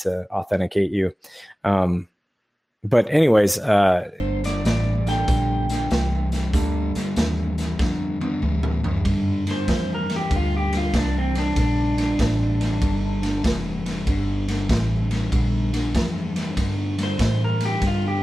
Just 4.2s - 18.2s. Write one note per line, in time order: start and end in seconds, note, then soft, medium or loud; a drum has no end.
4.20 4.64 G1 medium
4.20 4.40 G2 medium
4.20 4.40 D3 medium
4.20 4.45 C5 medium
4.44 4.63 G2 medium
4.44 4.63 D3 medium
4.44 4.65 D5 medium
4.44 snare soft
4.44 closed hi-hat medium
4.65 5.26 A1 medium
4.65 5.03 G2 medium
4.65 5.03 E3 medium
4.65 5.09 D5 loud
4.65 snare loud
4.65 closed hi-hat medium
5.06 5.26 G2 medium
5.06 5.26 E3 medium
5.06 5.87 G3 medium
5.06 5.87 A#3 medium
5.06 5.87 D4 medium
5.06 5.87 F4 medium
5.06 5.87 A4 medium
5.06 8.39 G5 medium
5.06 snare soft
5.06 closed hi-hat medium
5.28 5.89 A#1 medium
5.28 5.65 G2 medium
5.28 5.66 D3 medium
5.28 kick loud
5.28 snare soft
5.28 closed hi-hat medium
5.69 5.89 G2 medium
5.69 5.89 D3 medium
5.69 snare soft
5.69 closed hi-hat medium
5.91 6.52 C2 medium
5.91 6.29 G2 medium
5.91 6.29 E3 medium
5.91 snare loud
5.91 closed hi-hat medium
6.32 6.52 G2 medium
6.32 6.52 E3 medium
6.32 snare soft
6.32 closed hi-hat medium
6.53 6.92 D2 medium
6.53 6.91 G2 medium
6.53 6.91 D3 medium
6.53 7.50 G3 medium
6.53 7.50 A#3 medium
6.53 7.50 D4 medium
6.53 7.50 F4 medium
6.53 7.50 A4 medium
6.53 kick loud
6.53 snare soft
6.53 closed hi-hat medium
6.95 7.15 G2 medium
6.95 7.15 D3 medium
6.95 muted fingered electric bass stroke soft
6.95 snare soft
6.95 closed hi-hat medium
7.16 7.78 D#2 medium
7.16 7.54 G2 medium
7.16 7.54 E3 medium
7.16 snare loud
7.16 closed hi-hat medium
7.58 7.78 G2 medium
7.58 7.78 E3 medium
7.58 snare soft
7.58 closed hi-hat medium
7.79 8.40 F2 medium
7.79 8.17 G2 medium
7.79 8.17 D3 medium
7.79 kick loud
7.79 snare medium
8.21 8.40 G2 medium
8.21 8.41 D3 medium
8.21 high tom medium
8.42 9.04 D2 medium
8.42 8.80 G2 medium
8.42 8.80 E3 loud
8.42 mid tom medium
8.63 mid tom medium
8.84 9.03 G2 medium
8.84 9.03 E3 medium
8.84 floor tom medium
9.05 9.66 G2 medium
9.05 9.43 G2 medium
9.05 9.43 D3 medium
9.05 kick medium
9.05 ride medium
9.47 9.66 G2 medium
9.47 9.66 D3 medium
9.47 snare soft
9.47 ride medium
9.51 9.90 C5 medium
9.68 10.29 F2 medium
9.68 10.05 G2 medium
9.68 10.06 E3 medium
9.68 kick medium
9.68 snare loud
9.68 ride medium
9.94 10.12 A#4 medium
10.09 10.29 G2 medium
10.09 10.29 E3 medium
10.09 snare soft
10.09 ride medium
10.16 10.34 G4 medium
10.31 10.92 D2 medium
10.31 10.68 G2 medium
10.31 10.69 D3 medium
10.31 kick medium
10.31 ride medium
10.36 10.54 F4 medium
10.57 10.75 G4 medium
10.73 10.92 G2 medium
10.73 10.92 D3 medium
10.73 snare soft
10.73 ride medium
10.77 10.95 F4 medium
10.93 11.55 C2 medium
10.93 11.31 G2 medium
10.93 11.31 E3 medium
10.93 kick medium
10.93 snare loud
10.93 ride medium
10.98 11.16 D4 medium
11.18 11.37 C4 medium
11.35 11.54 G2 medium
11.35 11.55 E3 medium
11.35 11.57 D4 medium
11.35 snare soft
11.35 ride medium
11.56 12.17 A#1 medium
11.56 11.94 G2 medium
11.56 11.94 D3 medium
11.56 13.42 D4 medium
11.56 kick medium
11.56 snare soft
11.56 ride medium
11.97 12.17 G2 medium
11.97 12.17 D3 medium
11.97 snare soft
11.97 ride medium
12.19 12.80 A1 medium
12.19 12.56 G2 medium
12.19 12.57 E3 medium
12.19 kick medium
12.19 snare loud
12.19 ride medium
12.60 12.80 G2 medium
12.60 12.80 E3 medium
12.60 snare soft
12.60 ride medium
12.82 13.43 G1 medium
12.82 13.19 G2 medium
12.82 13.19 D3 medium
12.82 kick medium
12.82 ride medium
13.22 13.42 G2 medium
13.22 13.42 D3 medium
13.22 snare soft
13.22 ride medium
13.44 14.05 F1 medium
13.44 13.82 G2 medium
13.44 13.82 E3 loud
13.44 kick medium
13.44 snare loud
13.44 ride medium
13.86 14.05 G2 medium
13.86 14.05 E3 medium
13.86 snare soft
13.86 ride medium
14.07 14.68 G1 medium
14.07 14.44 G2 medium
14.07 14.45 D3 medium
14.07 kick medium
14.07 ride medium
14.48 14.68 G2 medium
14.48 14.68 D3 medium
14.48 snare soft
14.48 ride medium
14.69 15.30 A1 medium
14.69 15.07 G2 medium
14.69 15.07 E3 medium
14.69 kick medium
14.69 snare loud
14.69 ride medium
15.11 15.30 G2 medium
15.11 15.30 E3 medium
15.11 snare soft
15.11 ride medium
15.32 15.93 A#1 loud
15.32 15.69 G2 medium
15.32 15.70 D3 medium
15.32 kick medium
15.32 ride medium
15.73 15.93 G2 medium
15.73 15.93 D3 medium
15.73 snare soft
15.73 ride medium
15.94 16.55 F2 medium
15.94 16.32 G2 medium
15.94 16.32 E3 loud
15.94 kick medium
15.94 snare loud
15.94 ride medium
16.36 16.55 G2 medium
16.36 16.55 E3 medium
16.36 snare soft
16.36 ride medium
16.56 16.94 G2 medium
16.56 17.18 G2 medium
16.56 16.94 D3 medium
16.56 kick medium
16.56 snare soft
16.56 ride medium
16.98 17.18 G2 medium
16.98 17.18 D3 medium
16.98 snare soft
16.98 ride medium
17.03 17.42 C5 medium
17.19 17.56 G2 medium
17.19 17.80 A2 medium
17.19 17.57 E3 medium
17.19 kick medium
17.19 snare loud
17.19 ride medium
17.44 17.63 A#4 medium
17.60 17.80 G2 medium
17.60 17.80 E3 medium
17.60 snare soft
17.60 ride medium
17.65 17.84 G4 medium
17.82 18.19 G2 medium
17.82 18.23 G2 medium
17.82 18.19 D3 medium
17.82 kick medium
17.82 snare soft
17.82 ride medium
17.87 18.05 F4 medium
18.08 18.23 G4 medium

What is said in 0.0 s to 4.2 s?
to authenticate you. Um, but anyways, uh,